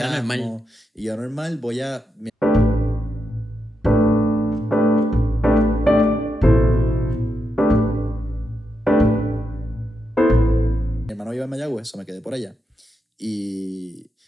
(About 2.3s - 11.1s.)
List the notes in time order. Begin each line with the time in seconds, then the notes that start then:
2.42 A3 D4 G4 B4
2.54 A1
3.84 A1 A3 D4 G4 B4
4.71 A3 D4 G4 B4
5.13 A1
5.44 A3 D4 G4 B4
5.86 A3 D4 G4 D5
6.41 A1 B2 E4 A4 C5
7.58 A3 D4 G4 B4
7.70 A1
8.86 A3 D4 G4 B4
9.00 A1
10.17 B3 E4 A4 C5
10.30 A1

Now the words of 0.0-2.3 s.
era normal. Y yo normal voy a, mi